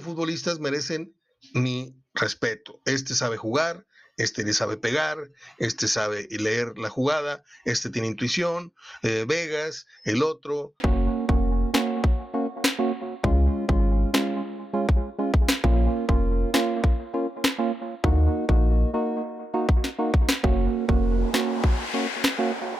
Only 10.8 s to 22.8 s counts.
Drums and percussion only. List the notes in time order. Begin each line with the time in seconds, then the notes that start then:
10.84 kick
11.29 kick
11.74 cross-stick, snare
12.04 kick
12.64 cross-stick, snare
13.24 kick
13.69 kick
14.14 cross-stick, snare
14.89 kick
15.34 kick
15.48 cross-stick, snare
15.64 kick
16.09 kick
16.54 cross-stick, snare
16.84 kick
17.44 cross-stick, snare
18.04 kick
18.49 kick
19.69 kick
19.84 snare
20.14 kick
20.29 cross-stick, snare
20.44 kick
20.89 kick
21.34 cross-stick, snare
21.64 kick
22.24 cross-stick, snare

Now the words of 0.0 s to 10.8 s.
futbolistas merecen mi respeto. Este sabe jugar, este le sabe pegar, este sabe leer la jugada, este tiene intuición, eh, Vegas, el otro,